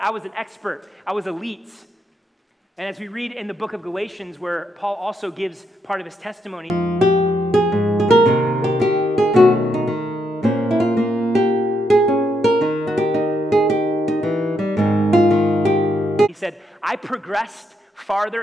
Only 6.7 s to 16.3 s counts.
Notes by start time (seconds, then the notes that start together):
Already playing: F2 F3 G#3 D#4 F4
7.01 G4
7.54 G#4
7.72 G#2
8.00 G#4
8.08 A#2 A#4
8.26 C3 D#3 A#3 D#4
8.64 G4
8.80 D#3 G4
9.18 G#4
9.34 B2 D#3 A3 C#4 F#4
9.74 D#4
9.87 D#3
10.43 A#2 A#3 C#4 C5
10.71 E4
10.80 F4
10.97 A#3
11.35 G4
11.90 G#4
12.08 C#4
12.44 A#4
12.61 D#3 D#4
12.87 F#4
12.98 G4
13.14 D#4
13.52 G#4
13.70 G4
14.08 D#4
14.23 E3
14.59 G3
14.77 G#2 D#3 C4 D#4
15.13 F4
15.31 D#3
15.65 G4
16.19 G#4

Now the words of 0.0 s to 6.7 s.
I was an expert, I was elite. And as we read in the book of Galatians, where Paul also gives part of his testimony,